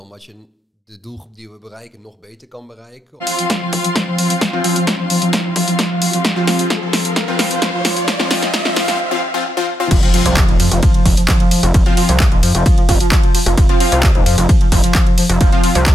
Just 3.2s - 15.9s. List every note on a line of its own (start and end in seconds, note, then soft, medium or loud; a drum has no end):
3.20 8.99 C4 medium
3.20 8.99 F4 medium
3.20 8.99 F5 medium
3.20 8.99 C6 medium
3.20 riser medium
3.27 3.30 F3 medium
3.27 open hi-hat medium
3.39 3.44 F3 medium
3.39 closed hi-hat medium
3.50 3.59 F3 medium
3.50 kick loud
3.50 snare medium
3.50 closed hi-hat medium
3.62 3.70 F3 medium
3.73 3.76 F3 medium
3.73 kick medium
3.73 open hi-hat loud
3.84 3.88 F3 medium
3.84 closed hi-hat medium
3.96 4.01 F3 medium
3.96 kick loud
3.96 snare medium
3.96 closed hi-hat medium
4.07 4.16 F3 medium
4.18 4.27 F3 medium
4.18 open hi-hat medium
4.30 4.34 F3 medium
4.30 closed hi-hat medium
4.41 4.45 F3 medium
4.41 kick loud
4.41 snare medium
4.41 closed hi-hat medium
4.53 4.63 F3 medium
4.53 4.59 F3 medium
4.53 4.63 C4 medium
4.53 4.63 F4 medium
4.64 4.77 F3 medium
4.64 4.73 F3 medium
4.64 4.77 C4 medium
4.64 4.77 F4 medium
4.64 open hi-hat loud
4.76 4.84 F3 medium
4.76 closed hi-hat medium
4.87 4.91 F3 medium
4.87 kick loud
4.87 snare medium
4.87 closed hi-hat medium
4.99 5.02 F3 medium
5.10 5.16 F3 medium
5.10 open hi-hat medium
5.22 5.30 F3 medium
5.22 closed hi-hat medium
5.33 5.42 F3 medium
5.33 kick loud
5.33 snare medium
5.33 closed hi-hat medium
5.45 5.48 F3 medium
5.56 5.59 F3 medium
5.56 kick medium
5.56 open hi-hat loud
5.68 5.73 F3 medium
5.68 closed hi-hat medium
5.79 5.88 F3 medium
5.79 kick loud
5.79 snare medium
5.79 closed hi-hat medium
5.91 5.99 F3 medium
6.02 6.05 F3 medium
6.02 open hi-hat loud
6.13 6.17 F3 medium
6.13 closed hi-hat medium
6.25 6.30 F3 medium
6.25 kick loud
6.25 snare medium
6.25 closed hi-hat medium
6.36 6.46 F3 medium
6.36 6.45 F3 medium
6.36 6.46 C4 medium
6.36 6.46 F4 medium
6.47 6.68 F3 medium
6.47 6.56 F3 medium
6.47 6.68 C4 medium
6.47 6.68 F4 loud
6.47 snare medium
6.47 open hi-hat loud
6.59 6.63 F3 medium
6.59 closed hi-hat medium
6.70 6.74 F3 medium
6.70 kick loud
6.70 snare medium
6.70 closed hi-hat medium
6.82 6.88 F3 medium
6.93 7.02 F3 medium
6.93 snare medium
6.93 open hi-hat medium
7.05 7.13 F3 medium
7.05 closed hi-hat medium
7.16 7.22 F3 medium
7.16 kick loud
7.16 snare medium
7.16 closed hi-hat medium
7.28 7.37 F3 medium
7.28 7.36 F3 medium
7.28 7.37 C4 medium
7.28 7.37 F4 medium
7.39 7.59 F3 medium
7.39 7.48 F3 medium
7.39 7.59 C4 medium
7.39 7.59 F4 loud
7.39 kick medium
7.39 snare medium
7.39 open hi-hat loud
7.51 7.54 F3 medium
7.51 closed hi-hat medium
7.62 7.66 F3 medium
7.62 kick loud
7.62 snare medium
7.62 closed hi-hat medium
7.74 7.79 F3 medium
7.85 7.94 F3 medium
7.85 snare medium
7.85 open hi-hat loud
7.97 8.05 F3 medium
7.97 closed hi-hat medium
8.08 8.14 F3 medium
8.08 kick loud
8.08 snare medium
8.08 closed hi-hat medium
8.19 8.28 F3 medium
8.19 8.29 F3 medium
8.19 8.29 C4 medium
8.19 8.29 F4 medium
8.19 snare medium
8.31 8.39 F3 medium
8.31 8.51 F3 medium
8.31 8.51 C4 medium
8.31 8.51 F4 loud
8.31 snare medium
8.31 open hi-hat loud
8.42 8.46 F3 medium
8.42 snare medium
8.42 closed hi-hat medium
8.54 8.59 F3 medium
8.54 kick loud
8.54 snare loud
8.54 closed hi-hat medium
8.65 8.75 F3 medium
8.65 8.74 F3 medium
8.65 8.75 C4 medium
8.65 8.75 F4 medium
8.65 snare medium
8.76 8.96 F3 loud
8.76 8.85 F3 medium
8.76 8.97 C4 medium
8.76 8.97 F4 loud
8.76 snare loud
8.76 open hi-hat medium
8.88 8.92 F3 medium
8.88 snare medium
8.88 closed hi-hat medium
9.11 9.21 F3 medium
9.11 9.21 C4 medium
9.11 9.21 F4 loud
9.34 9.43 F3 medium
9.34 9.43 C4 medium
9.34 9.43 F4 loud
9.57 9.66 F3 medium
9.57 9.66 C4 medium
9.57 9.66 F4 loud
9.80 9.89 F3 medium
9.80 9.89 C4 medium
9.80 9.89 F4 loud
9.91 10.01 F1 loud
9.91 9.95 F3 medium
9.91 kick loud
9.91 closed hi-hat medium
9.91 crash loud
9.91 ride medium
9.91 impact medium
10.03 10.12 F3 medium
10.03 10.06 F3 medium
10.03 10.12 C4 medium
10.03 10.12 F4 medium
10.03 ride medium
10.14 10.34 F3 loud
10.14 10.20 F3 medium
10.14 10.34 C4 medium
10.14 10.34 F4 loud
10.14 open hi-hat loud
10.14 ride medium
10.26 10.45 C2 medium
10.26 10.34 F3 medium
10.26 closed hi-hat medium
10.26 ride medium
10.37 10.46 F3 medium
10.37 kick loud
10.37 clap loud
10.37 closed hi-hat medium
10.37 ride medium
10.49 10.58 D#1 loud
10.49 10.52 F3 medium
10.49 ride medium
10.60 10.70 F2 loud
10.60 10.63 F3 medium
10.60 open hi-hat loud
10.60 ride medium
10.71 10.81 F1 medium
10.71 10.77 F3 medium
10.71 closed hi-hat medium
10.71 ride medium
10.83 10.91 F3 medium
10.83 kick loud
10.83 closed hi-hat medium
10.83 ride medium
10.94 11.03 F3 medium
10.94 ride medium
11.06 11.15 F1 medium
11.06 11.09 F3 medium
11.06 kick medium
11.06 open hi-hat loud
11.06 ride medium
11.17 11.21 F3 medium
11.17 closed hi-hat medium
11.17 ride medium
11.28 11.34 F3 medium
11.28 kick loud
11.28 clap loud
11.28 closed hi-hat medium
11.28 ride medium
11.40 11.49 F3 medium
11.40 ride medium
11.51 11.60 F3 medium
11.51 open hi-hat loud
11.51 ride medium
11.63 11.72 F1 loud
11.63 11.66 F3 medium
11.63 closed hi-hat medium
11.63 ride medium
11.74 11.84 F1 loud
11.74 11.78 F3 medium
11.74 kick loud
11.74 closed hi-hat medium
11.74 ride medium
11.86 11.96 F3 medium
11.86 11.92 F3 medium
11.86 11.96 C4 medium
11.86 11.96 F4 medium
11.86 ride medium
11.97 12.10 F3 medium
11.97 12.06 F3 medium
11.97 12.10 C4 medium
11.97 12.10 F4 medium
11.97 open hi-hat loud
11.97 ride medium
12.09 12.28 C2 loud
12.09 12.17 F3 medium
12.09 closed hi-hat medium
12.09 ride medium
12.20 12.24 F3 medium
12.20 kick loud
12.20 clap loud
12.20 closed hi-hat medium
12.20 ride medium
12.32 12.41 D#1 loud
12.32 12.35 F3 medium
12.32 ride medium
12.43 12.53 F2 loud
12.43 12.49 F3 medium
12.43 open hi-hat loud
12.43 ride medium
12.55 12.64 F1 medium
12.55 12.63 F3 medium
12.55 closed hi-hat medium
12.55 ride medium
12.66 12.75 F3 medium
12.66 kick loud
12.66 closed hi-hat medium
12.66 ride medium
12.78 12.81 F3 medium
12.78 ride medium
12.89 12.99 F1 medium
12.89 12.92 F3 medium
12.89 kick medium
12.89 open hi-hat loud
12.89 ride medium
13.00 13.06 F3 medium
13.00 closed hi-hat medium
13.00 ride medium
13.12 13.20 F3 medium
13.12 kick loud
13.12 clap loud
13.12 closed hi-hat medium
13.12 ride medium
13.23 13.32 F3 medium
13.23 ride medium
13.35 13.38 F3 medium
13.35 open hi-hat loud
13.35 ride medium
13.46 13.56 F1 loud
13.46 13.50 F3 medium
13.46 closed hi-hat medium
13.46 ride medium
13.57 13.67 F1 loud
13.57 13.63 F3 medium
13.57 kick loud
13.57 closed hi-hat medium
13.57 ride medium
13.69 13.77 F3 medium
13.69 13.79 F3 medium
13.69 13.79 C4 medium
13.69 13.79 F4 medium
13.69 ride medium
13.80 13.89 F3 medium
13.80 14.00 F3 loud
13.80 14.00 C4 medium
13.80 14.00 F4 loud
13.80 open hi-hat loud
13.80 ride medium
13.92 14.11 C2 medium
13.92 13.95 F3 medium
13.92 closed hi-hat medium
13.92 ride medium
14.03 14.07 F3 medium
14.03 kick loud
14.03 clap loud
14.03 closed hi-hat medium
14.03 ride medium
14.15 14.24 D#1 loud
14.15 14.20 F3 medium
14.15 ride medium
14.26 14.36 F2 loud
14.26 14.35 F3 medium
14.26 open hi-hat loud
14.26 ride medium
14.38 14.47 F1 medium
14.38 14.46 F3 medium
14.38 closed hi-hat medium
14.38 ride medium
14.49 14.53 F3 medium
14.49 kick loud
14.49 closed hi-hat medium
14.49 ride medium
14.61 14.64 F3 medium
14.61 ride medium
14.72 14.82 F1 medium
14.72 14.78 F3 medium
14.72 kick medium
14.72 open hi-hat loud
14.72 ride medium
14.84 14.92 F3 medium
14.84 closed hi-hat medium
14.84 ride medium
14.95 15.04 F3 medium
14.95 kick loud
14.95 clap loud
14.95 closed hi-hat medium
14.95 ride medium
15.07 15.10 F3 medium
15.07 ride medium
15.18 15.21 F3 medium
15.18 open hi-hat loud
15.18 ride medium
15.29 15.39 F1 loud
15.29 15.35 F3 medium
15.29 closed hi-hat medium
15.29 ride medium
15.41 15.51 F1 loud
15.41 15.49 F3 medium
15.41 kick loud
15.41 closed hi-hat medium
15.41 ride medium
15.52 15.62 F3 medium
15.52 15.61 F3 medium
15.52 15.62 C4 medium
15.52 15.62 F4 loud
15.52 ride medium
15.64 15.67 F3 medium
15.64 15.76 F3 medium
15.64 15.76 C4 medium
15.64 15.76 F4 medium
15.64 open hi-hat loud
15.64 ride medium
15.75 15.94 C2 medium
15.75 15.79 F3 medium
15.75 closed hi-hat medium
15.75 ride medium
15.86 15.92 F3 medium
15.86 kick loud
15.86 clap loud
15.86 closed hi-hat medium
15.86 ride medium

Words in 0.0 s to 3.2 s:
Omdat je de doelgroep die we bereiken nog beter kan bereiken.